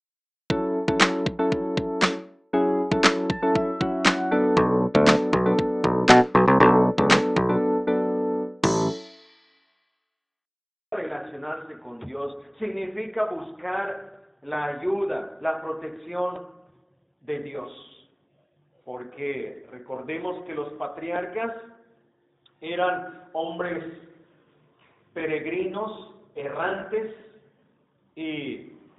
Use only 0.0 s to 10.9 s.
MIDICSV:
0, 0, Header, 1, 4, 480
1, 0, Start_track
1, 0, Key_signature, 3, "major"
1, 0, Tempo, 508475
1, 473, Time_signature, 4, 2, 24, 8
1, 10311, End_track
2, 0, Start_track
2, 0, Title_t, "Synth keys"
2, 0, Program_c, 0, 88
2, 471, Note_on_c, 0, 54, 83
2, 473, Note_on_c, 0, 61, 74
2, 474, Note_on_c, 0, 64, 76
2, 476, Note_on_c, 0, 69, 92
2, 735, Note_off_c, 0, 54, 0
2, 736, Note_off_c, 0, 61, 0
2, 736, Note_off_c, 0, 64, 0
2, 737, Note_off_c, 0, 69, 0
2, 831, Note_on_c, 0, 54, 81
2, 833, Note_on_c, 0, 61, 77
2, 834, Note_on_c, 0, 64, 75
2, 836, Note_on_c, 0, 69, 89
2, 1182, Note_off_c, 0, 54, 0
2, 1183, Note_off_c, 0, 61, 0
2, 1184, Note_off_c, 0, 64, 0
2, 1185, Note_off_c, 0, 69, 0
2, 1311, Note_on_c, 0, 54, 83
2, 1312, Note_on_c, 0, 61, 77
2, 1314, Note_on_c, 0, 64, 76
2, 1315, Note_on_c, 0, 69, 92
2, 2012, Note_off_c, 0, 54, 0
2, 2013, Note_off_c, 0, 61, 0
2, 2014, Note_off_c, 0, 64, 0
2, 2014, Note_off_c, 0, 69, 0
2, 2390, Note_on_c, 0, 54, 84
2, 2392, Note_on_c, 0, 61, 77
2, 2394, Note_on_c, 0, 64, 76
2, 2395, Note_on_c, 0, 68, 93
2, 2654, Note_off_c, 0, 54, 0
2, 2655, Note_off_c, 0, 61, 0
2, 2656, Note_off_c, 0, 64, 0
2, 2657, Note_off_c, 0, 68, 0
2, 2751, Note_on_c, 0, 54, 83
2, 2752, Note_on_c, 0, 61, 73
2, 2753, Note_on_c, 0, 64, 75
2, 2756, Note_on_c, 0, 69, 88
2, 3102, Note_off_c, 0, 54, 0
2, 3103, Note_off_c, 0, 61, 0
2, 3103, Note_off_c, 0, 64, 0
2, 3105, Note_off_c, 0, 69, 0
2, 3114, Note_on_c, 0, 81, 73
2, 3231, Note_on_c, 0, 54, 84
2, 3233, Note_on_c, 0, 61, 79
2, 3235, Note_on_c, 0, 64, 79
2, 3237, Note_on_c, 0, 69, 93
2, 3337, Note_off_c, 0, 81, 0
2, 3355, Note_on_c, 0, 76, 74
2, 3495, Note_off_c, 0, 54, 0
2, 3496, Note_off_c, 0, 61, 0
2, 3497, Note_off_c, 0, 64, 0
2, 3498, Note_off_c, 0, 69, 0
2, 3592, Note_on_c, 0, 54, 80
2, 3593, Note_on_c, 0, 61, 71
2, 3595, Note_on_c, 0, 64, 74
2, 3596, Note_on_c, 0, 66, 87
2, 3801, Note_off_c, 0, 76, 0
2, 3834, Note_on_c, 0, 78, 71
2, 4060, Note_off_c, 0, 54, 0
2, 4072, Note_on_c, 0, 54, 90
2, 4073, Note_off_c, 0, 61, 0
2, 4073, Note_on_c, 0, 59, 81
2, 4074, Note_off_c, 0, 64, 0
2, 4075, Note_off_c, 0, 66, 0
2, 4075, Note_on_c, 0, 62, 83
2, 4077, Note_on_c, 0, 69, 97
2, 4280, Note_off_c, 0, 78, 0
2, 4553, Note_off_c, 0, 54, 0
2, 4553, Note_off_c, 0, 59, 0
2, 4554, Note_off_c, 0, 62, 0
2, 4555, Note_off_c, 0, 69, 0
2, 4671, Note_on_c, 0, 54, 82
2, 4673, Note_on_c, 0, 59, 76
2, 4674, Note_on_c, 0, 62, 77
2, 4676, Note_on_c, 0, 69, 90
2, 5022, Note_off_c, 0, 54, 0
2, 5023, Note_off_c, 0, 59, 0
2, 5024, Note_off_c, 0, 62, 0
2, 5025, Note_off_c, 0, 69, 0
2, 5151, Note_on_c, 0, 54, 86
2, 5152, Note_on_c, 0, 59, 79
2, 5154, Note_on_c, 0, 62, 78
2, 5156, Note_on_c, 0, 69, 95
2, 5852, Note_off_c, 0, 54, 0
2, 5853, Note_off_c, 0, 59, 0
2, 5854, Note_off_c, 0, 62, 0
2, 5855, Note_off_c, 0, 69, 0
2, 6230, Note_on_c, 0, 54, 84
2, 6232, Note_on_c, 0, 59, 78
2, 6234, Note_on_c, 0, 62, 77
2, 6235, Note_on_c, 0, 69, 92
2, 6494, Note_off_c, 0, 54, 0
2, 6495, Note_off_c, 0, 59, 0
2, 6496, Note_off_c, 0, 62, 0
2, 6497, Note_off_c, 0, 69, 0
2, 6590, Note_on_c, 0, 54, 79
2, 6592, Note_on_c, 0, 59, 78
2, 6593, Note_on_c, 0, 62, 75
2, 6595, Note_on_c, 0, 69, 90
2, 6942, Note_off_c, 0, 54, 0
2, 6943, Note_off_c, 0, 59, 0
2, 6943, Note_off_c, 0, 62, 0
2, 6944, Note_off_c, 0, 69, 0
2, 7071, Note_on_c, 0, 54, 84
2, 7072, Note_on_c, 0, 59, 78
2, 7074, Note_on_c, 0, 62, 76
2, 7075, Note_on_c, 0, 69, 92
2, 7335, Note_off_c, 0, 54, 0
2, 7335, Note_off_c, 0, 59, 0
2, 7336, Note_off_c, 0, 62, 0
2, 7337, Note_off_c, 0, 69, 0
2, 7431, Note_on_c, 0, 54, 82
2, 7432, Note_on_c, 0, 59, 73
2, 7434, Note_on_c, 0, 62, 72
2, 7436, Note_on_c, 0, 69, 88
2, 7957, Note_off_c, 0, 54, 0
2, 7958, Note_off_c, 0, 59, 0
2, 7959, Note_off_c, 0, 62, 0
2, 7960, Note_off_c, 0, 69, 0
2, 8153, Note_on_c, 0, 61, 74
2, 8153, Note_on_c, 0, 69, 91
2, 8154, Note_on_c, 0, 54, 79
2, 8154, Note_on_c, 0, 64, 77
2, 8376, Note_off_c, 0, 69, 0
2, 8377, Note_off_c, 0, 54, 0
2, 8377, Note_off_c, 0, 61, 0
2, 8377, Note_off_c, 0, 64, 0
2, 10311, End_track
3, 0, Start_track
3, 0, Title_t, "Picked electric bass"
3, 0, Program_c, 1, 34
3, 4313, Note_on_c, 1, 35, 96
3, 4580, Note_off_c, 1, 35, 0
3, 4672, Note_on_c, 1, 38, 95
3, 4850, Note_off_c, 1, 38, 0
3, 5033, Note_on_c, 1, 35, 88
3, 5211, Note_off_c, 1, 35, 0
3, 5514, Note_on_c, 1, 35, 84
3, 5692, Note_off_c, 1, 35, 0
3, 5753, Note_on_c, 1, 47, 92
3, 5842, Note_off_c, 1, 47, 0
3, 5993, Note_on_c, 1, 35, 89
3, 6082, Note_off_c, 1, 35, 0
3, 6113, Note_on_c, 1, 36, 86
3, 6202, Note_off_c, 1, 36, 0
3, 6233, Note_on_c, 1, 35, 100
3, 6500, Note_off_c, 1, 35, 0
3, 6591, Note_on_c, 1, 37, 86
3, 6770, Note_off_c, 1, 37, 0
3, 6952, Note_on_c, 1, 35, 92
3, 7130, Note_off_c, 1, 35, 0
3, 8153, Note_on_c, 1, 33, 90
3, 8376, Note_off_c, 1, 33, 0
3, 10311, End_track
4, 0, Start_track
4, 0, Title_t, "Drums"
4, 472, Note_on_c, 9, 36, 107
4, 567, Note_off_c, 9, 36, 0
4, 832, Note_on_c, 9, 36, 96
4, 926, Note_off_c, 9, 36, 0
4, 947, Note_on_c, 9, 38, 87
4, 952, Note_on_c, 9, 39, 110
4, 1041, Note_off_c, 9, 38, 0
4, 1046, Note_off_c, 9, 39, 0
4, 1193, Note_on_c, 9, 36, 91
4, 1287, Note_off_c, 9, 36, 0
4, 1435, Note_on_c, 9, 36, 76
4, 1529, Note_off_c, 9, 36, 0
4, 1674, Note_on_c, 9, 36, 89
4, 1768, Note_off_c, 9, 36, 0
4, 1905, Note_on_c, 9, 38, 80
4, 1910, Note_on_c, 9, 39, 99
4, 2000, Note_off_c, 9, 38, 0
4, 2004, Note_off_c, 9, 39, 0
4, 2752, Note_on_c, 9, 36, 96
4, 2847, Note_off_c, 9, 36, 0
4, 2868, Note_on_c, 9, 38, 92
4, 2873, Note_on_c, 9, 39, 111
4, 2962, Note_off_c, 9, 38, 0
4, 2967, Note_off_c, 9, 39, 0
4, 3113, Note_on_c, 9, 36, 86
4, 3208, Note_off_c, 9, 36, 0
4, 3355, Note_on_c, 9, 36, 78
4, 3450, Note_off_c, 9, 36, 0
4, 3594, Note_on_c, 9, 36, 85
4, 3689, Note_off_c, 9, 36, 0
4, 3826, Note_on_c, 9, 38, 82
4, 3831, Note_on_c, 9, 39, 103
4, 3920, Note_off_c, 9, 38, 0
4, 3925, Note_off_c, 9, 39, 0
4, 4313, Note_on_c, 9, 36, 109
4, 4407, Note_off_c, 9, 36, 0
4, 4672, Note_on_c, 9, 36, 97
4, 4766, Note_off_c, 9, 36, 0
4, 4787, Note_on_c, 9, 38, 90
4, 4792, Note_on_c, 9, 39, 113
4, 4882, Note_off_c, 9, 38, 0
4, 4886, Note_off_c, 9, 39, 0
4, 5033, Note_on_c, 9, 36, 87
4, 5127, Note_off_c, 9, 36, 0
4, 5274, Note_on_c, 9, 36, 78
4, 5369, Note_off_c, 9, 36, 0
4, 5514, Note_on_c, 9, 36, 89
4, 5608, Note_off_c, 9, 36, 0
4, 5745, Note_on_c, 9, 38, 82
4, 5749, Note_on_c, 9, 39, 106
4, 5839, Note_off_c, 9, 38, 0
4, 5844, Note_off_c, 9, 39, 0
4, 6591, Note_on_c, 9, 36, 95
4, 6686, Note_off_c, 9, 36, 0
4, 6707, Note_on_c, 9, 38, 92
4, 6712, Note_on_c, 9, 39, 111
4, 6801, Note_off_c, 9, 38, 0
4, 6806, Note_off_c, 9, 39, 0
4, 6952, Note_on_c, 9, 36, 90
4, 7047, Note_off_c, 9, 36, 0
4, 8152, Note_on_c, 9, 49, 84
4, 8153, Note_on_c, 9, 36, 98
4, 8247, Note_off_c, 9, 36, 0
4, 8247, Note_off_c, 9, 49, 0
4, 10311, End_track
0, 0, End_of_file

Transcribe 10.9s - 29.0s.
relacionarse con Dios. Significa buscar la ayuda, la protección de Dios. Porque recordemos que los patriarcas eran hombres peregrinos, errantes, y